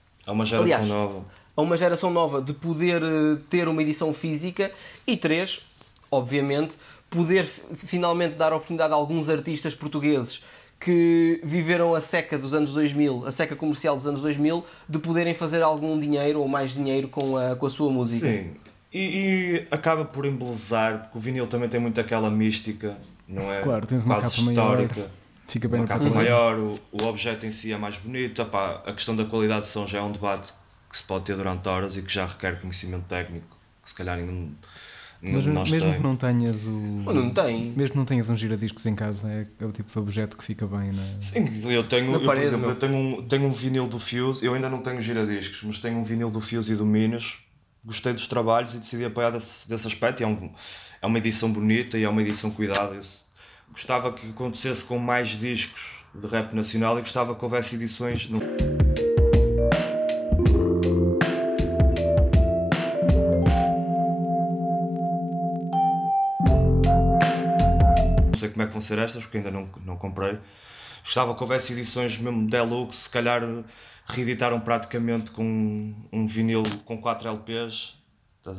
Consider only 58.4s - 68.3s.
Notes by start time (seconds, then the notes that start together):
Already playing: A#3 D#4 F4 G4 C5
58.59 D2, closed hi-hat
58.80 kick
58.96 A#4, closed hi-hat
59.17 kick
59.33 A#1, kick, closed hi-hat
59.58 D5
59.72 finger snap, snare, closed hi-hat
60.09 closed hi-hat
60.32 E2
60.39 C4 F4
60.46 F2 E4 G4, kick, closed hi-hat
60.53 G#4
60.59 A4
60.83 C5, closed hi-hat
61.21 E5, finger snap, snare, closed hi-hat
61.59 E2, closed hi-hat
61.80 kick
61.92 E5
61.96 D5, closed hi-hat
62.17 kick
62.33 F2 E5, kick, closed hi-hat
62.72 finger snap, snare, closed hi-hat
62.95 D5
63.02 F3 C4
63.09 F2 E3 G4, kick, closed hi-hat
63.15 A4
63.32 C5
63.42 G5, kick
63.48 F5, snare
65.73 G5
66.40 F3 C4
66.46 F1 E3 E5, kick, closed hi-hat
66.50 G4 A4
66.84 F5, closed hi-hat
67.21 finger snap, snare, closed hi-hat
67.59 E1 F5, closed hi-hat
67.80 kick
67.97 E5, closed hi-hat
68.18 kick